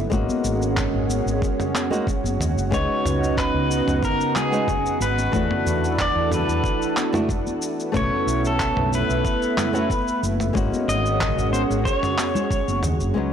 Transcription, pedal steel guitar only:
2.74 3.38 C#5 medium
3.38 4.04 B4 medium
4.05 4.37 A#4 medium
4.37 5.03 G#4 medium
5.02 6.01 B4 medium
6.02 6.34 D5 loud
6.34 6.94 B4 medium
7.97 8.42 C#5 loud
8.47 8.95 A4 medium
8.95 10.20 B4 medium
10.89 11.52 D#5 loud
11.53 11.62 C5 medium
11.85 12.79 C#5 medium

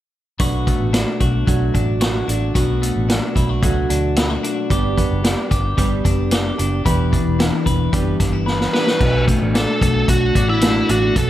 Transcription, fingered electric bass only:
0.40 0.74 B1 medium
0.80 1.03 A1 medium
1.21 1.44 B1 medium
1.47 1.70 B1 medium
1.75 2.21 A1 medium
2.28 2.51 A1 medium
2.55 2.90 B1 medium
2.96 3.19 A1 medium
3.36 3.63 B1 medium
3.63 3.86 C#2 medium
3.90 4.36 D2 medium
4.70 5.05 G1 medium
5.11 5.34 F#1 medium
5.51 5.74 G1 medium
5.78 6.01 G1 medium
6.05 6.51 F#1 medium
6.59 6.82 F#1 medium
6.86 7.20 E1 medium
7.26 7.49 E1 medium
7.66 7.89 E1 medium
7.93 8.16 F#1 medium
8.20 8.66 G1 medium
9.01 9.35 B1 medium
9.41 9.64 A1 medium
9.81 10.04 B1 medium
10.08 10.31 B1 medium
10.35 10.81 A1 medium
10.89 11.12 A1 medium
11.16 11.29 B1 medium

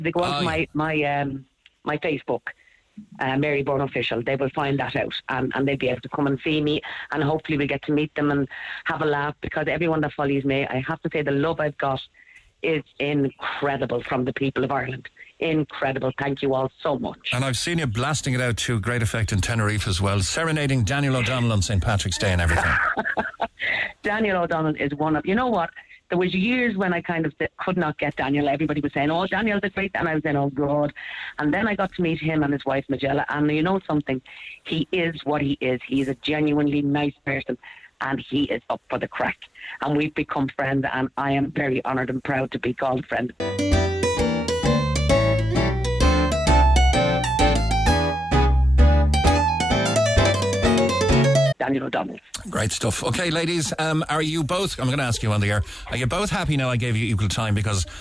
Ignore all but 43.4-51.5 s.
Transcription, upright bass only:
43.40 43.70 G2 medium
43.71 44.16 F2 medium
44.18 44.62 E2 medium
44.63 45.08 D2 medium
45.10 45.54 A1 medium
45.55 46.00 B1 medium
46.00 46.46 D2 medium
46.47 46.92 C2 medium
46.93 47.38 B1 medium
47.40 47.85 A1 medium
47.86 48.31 E2 medium
48.31 48.76 C2 medium
48.79 49.23 D2 medium
49.24 49.69 E2 medium
49.70 50.15 A2 medium
50.16 50.61 G2 medium
50.62 51.07 F#2 medium
51.09 51.53 C#3 medium

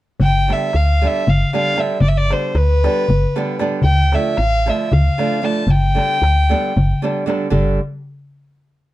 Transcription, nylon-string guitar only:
0.48 0.69 D3 medium
0.48 0.70 G3 soft
0.48 0.70 B3 soft
0.48 0.70 D4 medium
1.02 1.23 D3 medium
1.02 1.23 G3 soft
1.02 1.24 B3 soft
1.02 1.24 D4 medium
1.53 1.74 D3 medium
1.53 1.74 G3 medium
1.53 1.74 B3 medium
1.53 1.75 D4 medium
1.76 1.97 D3 medium
1.76 1.97 G3 medium
1.76 1.98 B3 soft
1.76 1.98 D4 medium
2.30 2.51 D3 medium
2.30 2.52 G3 soft
2.30 2.52 B3 medium
2.30 2.52 D4 medium
2.84 3.05 D3 medium
2.84 3.05 G3 medium
2.84 3.06 B3 medium
2.84 3.06 D4 medium
3.36 3.56 D3 medium
3.36 3.56 G3 medium
3.36 3.56 B3 medium
3.36 3.57 D4 medium
3.59 3.80 D3 medium
3.59 3.80 G3 medium
3.59 3.80 B3 medium
3.59 3.81 D4 medium
4.13 4.34 D3 medium
4.13 4.34 F3 medium
4.13 4.35 A3 medium
4.13 4.35 D4 medium
4.66 4.88 D3 medium
4.66 4.88 F3 soft
4.66 4.88 A3 soft
4.66 4.89 D4 medium
5.18 5.39 D3 medium
5.18 5.39 F3 medium
5.18 5.40 A3 medium
5.18 5.40 D4 medium
5.41 5.63 D3 medium
5.41 5.63 F3 soft
5.41 5.63 A3 medium
5.41 5.63 D4 medium
5.95 6.17 D3 medium
5.95 6.17 G3 soft
5.95 6.18 B3 medium
5.95 6.18 D4 medium
6.49 6.71 D3 medium
6.49 6.72 G3 soft
6.49 6.72 B3 medium
6.49 6.72 D4 medium
7.02 7.23 D3 medium
7.02 7.23 G3 medium
7.02 7.24 B3 medium
7.02 7.24 D4 medium
7.26 7.47 D3 medium
7.26 7.47 G3 medium
7.26 7.47 B3 medium
7.26 7.47 D4 medium
7.50 7.79 D3 medium
7.50 7.79 G3 medium
7.50 7.79 B3 medium
7.50 7.79 D4 medium

